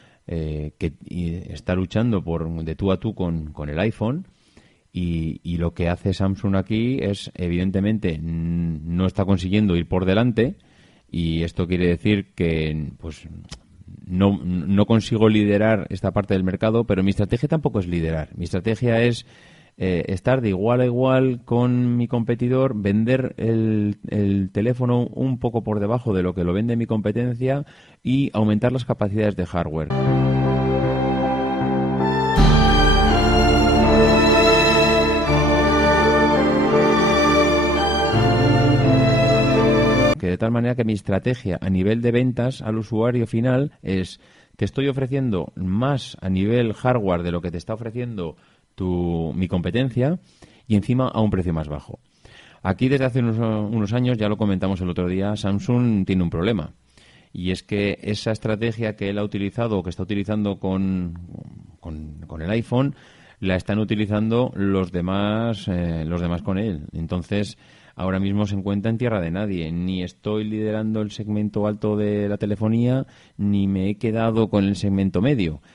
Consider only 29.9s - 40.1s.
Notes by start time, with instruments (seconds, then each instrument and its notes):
Already playing: grand piano C2 C3 G3 E4 G4, cello section C2, double bass section C2, harp C3 G3 C4 E4 G4 C5 E5 G5, french horn section G3 E4, viola section G3 G4, violin section D5 G5
30.05 grand piano C2 C3, clarinet E4, harp G4, violin section C5, flute G5
30.24 harp C5
30.43 grand piano G3 E4 G4, harp E5
30.63 harp G5
30.82 grand piano C2 C3, harp E5
31.01 harp C5
31.20 grand piano G3 E4 G4, harp E4
31.40 harp C4
31.59 grand piano C2 C3, harp G3
31.79 harp C4
31.98 harp G3, grand piano G3 E4 G4, clarinet A4, flute A5, violin section A5 A6
32.17 harp C4
32.34 double bass section D2, grand piano D2, harp D3, timpani D3, viola section D4 A4, clarinet G4, flute G5, violin section G5 G6, concert bass drum, crash
32.39 french horn section A3 D4
32.59 harp F3
33.09 grand piano A2, clarinet F4, violin section F5 F6, flute F5
33.33 harp D4
33.81 harp D3, grand piano F3 D4 A4, clarinet E4, cello section A4, flute E5, violin section E5 E6
34.06 harp F3
35.26 grand piano D2, double bass section D2, harp D3, french horn section A3 D4, viola section D4 A4, clarinet D4, cello section F4, flute D5, violin section D5 D6
35.51 harp F3
35.64 cello section G4
35.99 grand piano F3, cello section A4
36.34 clarinet C4, cello section G4, flute C5, violin section C5 C6
36.70 harp D3, grand piano F3 D4 A4, clarinet D4, flute D5, violin section D5 D6
36.95 harp F3
37.43 cello section F4
37.66 harp A4
37.77 cello section E4, clarinet G4, flute G5, violin section G5 G6
38.13 double bass section A1, timpani A2, grand piano A2, harp C3, french horn section A3 C4, cello section D4, clarinet F4, viola section A4, flute F5, violin section F5 F6
38.84 grand piano E3, viola section C4, harp C4, cello section C4, clarinet E4, flute E5, violin section E5 E6
39.09 harp C5
39.21 cello section D4
39.32 harp C4
39.56 grand piano A3 C4 A4, clarinet D4, cello section E4, flute D5, violin section D5 D6
39.93 cello section F4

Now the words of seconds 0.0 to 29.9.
eh, que está luchando por de tú a tú con, con el iPhone y, y lo que hace Samsung aquí es, evidentemente, no está consiguiendo ir por delante y esto quiere decir que, pues, no, no consigo liderar esta parte del mercado, pero mi estrategia tampoco es liderar. Mi estrategia es eh, estar de igual a igual con mi competidor, vender el, el teléfono un poco por debajo de lo que lo vende mi competencia y aumentar las capacidades de hardware.